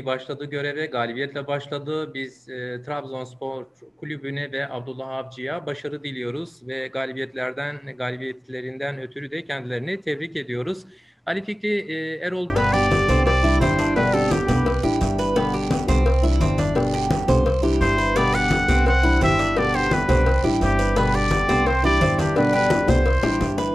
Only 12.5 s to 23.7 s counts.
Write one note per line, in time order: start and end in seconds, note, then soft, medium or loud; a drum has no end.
12.50 13.03 G1 medium
12.55 12.90 B2 medium
12.55 12.89 D3 medium
12.55 12.90 G3 medium
12.55 12.73 B3 medium
12.55 12.90 B3 medium
12.55 12.74 D4 medium
12.55 12.91 G4 medium
12.55 12.75 B4 loud
12.55 cowbell loud
12.55 high conga soft
12.55 long guiro medium
12.73 13.25 G4 loud
12.73 13.08 G4 medium
12.73 13.26 D5 loud
12.73 high conga soft
12.90 13.08 D3 medium
12.90 13.08 G3 medium
12.90 13.08 B3 medium
12.90 13.07 G4 medium
12.90 cowbell medium
12.90 high conga loud
12.90 short guiro medium
13.08 13.57 C2 loud
13.08 13.26 D3 medium
13.08 13.25 G3 medium
13.08 13.26 B3 medium
13.08 13.43 C4 medium
13.08 13.25 G4 medium
13.08 cowbell medium
13.08 high conga soft
13.08 short guiro medium
13.26 13.59 G4 medium
13.26 13.59 D5 loud
13.26 muted steel-string acoustic guitar stroke medium
13.26 cowbell loud
13.26 high conga soft
13.26 long guiro medium
13.43 13.60 E3 medium
13.43 13.60 G3 medium
13.43 13.60 D4 medium
13.43 13.60 E4 medium
13.43 13.61 E4 medium
13.43 high conga soft
13.61 14.43 G1 medium
13.61 13.95 E3 medium
13.61 13.96 G3 soft
13.61 13.78 C4 medium
13.61 13.96 D4 medium
13.61 13.94 E4 medium
13.61 13.96 E4 medium
13.61 13.94 C5 medium
13.61 cowbell medium
13.61 high conga medium
13.61 short guiro medium
13.79 14.13 D4 medium
13.79 cowbell medium
13.79 short guiro medium
13.96 14.30 B2 medium
13.96 14.30 D3 medium
13.96 14.31 G3 medium
13.96 14.31 B3 medium
13.96 14.14 D4 medium
13.96 14.31 G4 medium
13.96 14.15 B4 loud
13.96 cowbell loud
13.96 high conga soft
13.96 long guiro medium
14.14 14.32 C4 medium
14.14 14.48 G4 medium
14.14 14.34 A4 medium
14.14 high conga soft
14.31 14.48 D3 medium
14.31 14.48 G3 medium
14.31 14.84 B3 medium
14.31 14.48 B3 medium
14.31 14.84 G4 medium
14.31 14.47 G4 medium
14.31 cowbell medium
14.31 high conga loud
14.31 short guiro medium
14.48 14.81 C2 loud
14.48 14.66 D3 medium
14.48 14.66 G3 medium
14.48 14.66 B3 medium
14.48 14.65 G4 medium
14.48 14.82 B4 medium
14.48 cowbell medium
14.48 low conga medium
14.48 short guiro medium
14.66 muted steel-string acoustic guitar stroke medium
14.66 cowbell loud
14.66 high conga soft
14.66 long guiro medium
14.83 15.00 A1 medium
14.83 15.00 E3 medium
14.83 15.00 G3 medium
14.83 15.01 D4 medium
14.83 15.00 E4 medium
14.83 15.17 G4 medium
14.83 high conga soft
15.01 15.83 G1 medium
15.01 15.35 E3 medium
15.01 15.35 G3 medium
15.01 15.36 D4 medium
15.01 15.36 E4 medium
15.01 cowbell medium
15.01 high conga soft
15.01 short guiro medium
15.18 15.36 B4 medium
15.18 high conga soft
15.18 short guiro medium
15.35 15.70 B2 medium
15.35 15.69 D3 medium
15.35 15.70 G3 medium
15.35 15.53 B3 medium
15.35 15.71 B3 medium
15.35 15.71 G4 medium
15.35 cowbell loud
15.35 high conga soft
15.35 long guiro medium
15.53 15.88 G4 medium
15.53 high conga soft
15.71 15.88 D3 soft
15.71 15.88 G3 medium
15.71 15.87 B3 medium
15.71 15.86 G4 medium
15.71 cowbell medium
15.71 high conga loud
15.71 short guiro medium
15.87 16.37 C2 loud
15.87 16.05 D3 medium
15.87 16.04 G3 medium
15.87 16.05 B3 medium
15.87 16.22 C4 medium
15.87 16.05 G4 medium
15.87 cowbell medium
15.87 high conga soft
15.87 short guiro medium
16.05 muted steel-string acoustic guitar stroke medium
16.05 cowbell loud
16.05 high conga soft
16.05 long guiro medium
16.23 16.39 E3 medium
16.23 16.39 G3 medium
16.23 16.40 D4 medium
16.23 16.40 E4 medium
16.23 16.41 E4 medium
16.23 high conga soft
16.40 17.23 G1 medium
16.40 16.75 E3 soft
16.40 16.75 G3 medium
16.40 16.58 C4 medium
16.40 16.75 D4 medium
16.40 16.76 E4 medium
16.40 cowbell medium
16.40 high conga medium
16.40 short guiro medium
16.58 16.93 D4 medium
16.58 cowbell medium
16.58 high conga medium
16.58 short guiro medium
16.75 17.10 B2 medium
16.75 17.09 D3 medium
16.75 17.10 G3 medium
16.75 17.10 B3 medium
16.75 17.11 G4 medium
16.75 cowbell loud
16.75 long guiro medium
16.93 17.28 G4 medium
16.93 high conga soft
17.10 17.28 D3 soft
17.10 17.28 G3 medium
17.10 17.27 B3 medium
17.10 17.27 G4 medium
17.10 cowbell medium
17.10 high conga loud
17.10 short guiro medium
17.28 17.77 C2 medium
17.28 17.46 D3 medium
17.28 17.45 G3 medium
17.28 17.45 B3 medium
17.28 17.45 G4 medium
17.28 17.62 C5 medium
17.28 cowbell medium
17.28 low conga medium
17.28 short guiro medium
17.46 muted steel-string acoustic guitar stroke medium
17.46 cowbell loud
17.46 high conga soft
17.46 long guiro medium
17.62 17.79 E3 medium
17.62 17.80 G3 medium
17.62 17.80 D4 medium
17.62 17.80 E4 medium
17.62 17.97 G4 medium
17.62 high conga soft
17.80 18.63 G1 medium
17.80 18.15 E3 soft
17.80 18.15 G3 medium
17.80 18.16 D4 medium
17.80 18.16 E4 medium
17.80 18.18 C5 loud
17.80 cowbell medium
17.80 high conga soft
17.80 short guiro medium
17.98 18.15 B4 medium
17.98 high conga soft
17.98 short guiro medium
18.15 18.50 B2 medium
18.15 18.49 D3 medium
18.15 18.50 G3 medium
18.15 18.33 B3 medium
18.15 18.51 B3 medium
18.15 18.35 G4 medium
18.15 18.51 G4 medium
18.15 18.36 D5 loud
18.15 cowbell loud
18.15 high conga soft
18.15 long guiro medium
18.33 18.68 G4 medium
18.33 18.87 B4 loud
18.33 18.87 F#5 loud
18.33 high conga soft
18.51 18.68 D3 soft
18.51 18.68 G3 medium
18.51 18.68 B3 medium
18.51 18.67 G4 medium
18.51 cowbell medium
18.51 high conga loud
18.51 short guiro medium
18.68 19.17 C2 medium
18.68 18.86 D3 medium
18.68 18.86 G3 medium
18.68 18.86 B3 medium
18.68 19.02 C4 medium
18.68 18.85 G4 medium
18.68 cowbell medium
18.68 high conga soft
18.68 short guiro medium
18.86 19.20 C5 medium
18.86 19.20 F#5 loud
18.86 muted steel-string acoustic guitar stroke medium
18.86 cowbell loud
18.86 high conga soft
18.86 long guiro medium
19.03 19.20 E3 medium
19.03 19.20 G3 medium
19.03 19.21 D4 medium
19.03 19.20 E4 medium
19.03 high conga soft
19.21 20.03 G1 medium
19.21 19.55 E3 soft
19.21 19.56 G3 medium
19.21 19.38 C4 medium
19.21 19.56 D4 medium
19.21 19.56 E4 medium
19.21 19.55 G4 medium
19.21 19.60 E5 loud
19.21 cowbell medium
19.21 high conga medium
19.21 short guiro medium
19.39 19.73 D4 medium
19.39 cowbell medium
19.39 short guiro medium
19.56 19.90 B2 medium
19.56 19.90 D3 medium
19.56 19.91 G3 medium
19.56 19.91 B3 medium
19.56 19.75 G4 medium
19.56 19.91 G4 medium
19.56 19.77 D5 loud
19.56 cowbell loud
19.56 high conga soft
19.56 long guiro medium
19.74 19.93 E4 medium
19.74 20.08 G4 medium
19.74 19.95 C5 loud
19.74 high conga soft
19.91 20.08 D3 medium
19.91 20.08 G3 medium
19.91 20.08 B3 medium
19.91 20.44 D4 medium
19.91 20.07 G4 medium
19.91 20.45 B4 medium
19.91 cowbell medium
19.91 high conga loud
19.91 short guiro medium
20.08 20.41 C2 medium
20.08 20.26 D3 medium
20.08 20.26 G3 medium
20.08 20.26 B3 medium
20.08 20.43 C4 medium
20.08 20.25 G4 medium
20.08 cowbell medium
20.08 low conga medium
20.08 short guiro medium
20.26 muted steel-string acoustic guitar stroke medium
20.26 cowbell loud
20.26 high conga soft
20.26 long guiro medium
20.44 20.60 A1 medium
20.44 20.60 E3 medium
20.44 20.61 G3 medium
20.44 20.61 D4 medium
20.44 20.61 E4 medium
20.44 20.78 G4 medium
20.44 high conga soft
20.61 21.43 G1 medium
20.61 20.96 E3 medium
20.61 20.96 G3 medium
20.61 20.97 C4 medium
20.61 20.96 D4 medium
20.61 20.97 E4 medium
20.61 20.99 G4 medium
20.61 cowbell medium
20.61 high conga soft
20.61 short guiro medium
20.79 20.96 B4 medium
20.79 high conga soft
20.79 short guiro medium
20.96 21.31 B2 medium
20.96 21.31 D3 medium
20.96 21.31 G3 medium
20.96 21.13 B3 medium
20.96 21.31 B3 medium
20.96 21.15 D4 medium
20.96 21.32 G4 medium
20.96 21.17 B4 medium
20.96 cowbell loud
20.96 high conga soft
20.96 long guiro medium
21.14 21.48 G4 medium
21.14 21.67 G4 medium
21.14 21.69 D5 loud
21.14 high conga soft
21.31 21.48 D3 medium
21.31 21.49 G3 medium
21.31 21.48 B3 medium
21.31 21.47 G4 medium
21.31 cowbell medium
21.31 high conga loud
21.31 short guiro medium
21.48 21.97 C2 medium
21.48 21.66 D3 medium
21.48 21.65 G3 medium
21.48 21.66 B3 medium
21.48 21.83 C4 medium
21.48 21.65 G4 medium
21.48 cowbell medium
21.48 high conga soft
21.48 short guiro medium
21.66 21.84 E4 medium
21.66 21.84 C5 medium
21.66 muted steel-string acoustic guitar stroke medium
21.66 cowbell loud
21.66 high conga soft
21.66 long guiro medium
21.83 22.00 E3 medium
21.83 22.00 G3 medium
21.83 22.00 D4 medium
21.83 22.00 E4 medium
21.83 22.01 E4 medium
21.83 22.20 G4 medium
21.83 22.22 D5 loud
21.83 high conga soft
22.01 22.83 G1 medium
22.01 22.35 E3 medium
22.01 22.36 G3 medium
22.01 22.18 C4 medium
22.01 22.36 D4 medium
22.01 22.36 E4 medium
22.01 cowbell medium
22.01 high conga medium
22.01 short guiro medium
22.18 22.37 B3 medium
22.18 22.53 D4 medium
22.18 22.37 G4 medium
22.18 cowbell medium
22.18 high conga medium
22.18 short guiro medium
22.36 22.70 B2 medium
22.36 22.70 D3 medium
22.36 22.71 G3 medium
22.36 22.71 B3 medium
22.36 22.53 D4 medium
22.36 22.71 G4 medium
22.36 22.53 B4 medium
22.36 cowbell loud
22.36 high conga soft
22.36 long guiro medium
22.53 22.90 D4 medium
22.53 22.87 G4 medium
22.53 22.92 B4 medium
22.53 high conga soft
22.70 22.88 D3 medium
22.70 22.88 G3 medium
22.70 22.88 B3 soft
22.70 22.88 G4 medium
22.70 cowbell medium
22.70 high bongo loud
22.70 high conga loud
22.70 short guiro medium
22.88 23.21 C2 loud
22.88 23.06 D3 medium
22.88 23.06 G3 medium
22.88 23.06 B3 medium
22.88 23.59 E4 medium
22.88 23.05 G4 medium
22.88 23.22 C5 medium
22.88 23.59 C5 medium
22.88 cowbell medium
22.88 high bongo loud
22.88 low conga medium
22.88 short guiro medium
23.05 muted steel-string acoustic guitar stroke medium
23.05 cowbell loud
23.05 high conga soft
23.05 long guiro medium
23.23 23.39 E3 medium
23.23 23.40 G3 medium
23.23 23.40 D4 medium
23.23 23.40 E4 medium
23.23 23.57 G4 medium
23.23 low bongo loud
23.23 high conga soft
23.40 23.74 G1 medium
23.40 23.74 E3 medium
23.40 23.74 G3 medium
23.40 23.74 D4 medium
23.40 23.74 E4 medium
23.40 cowbell medium
23.40 low bongo medium
23.40 high conga soft
23.40 short guiro medium
23.58 23.74 B4 medium
23.58 low bongo medium
23.58 high conga soft
23.58 short guiro medium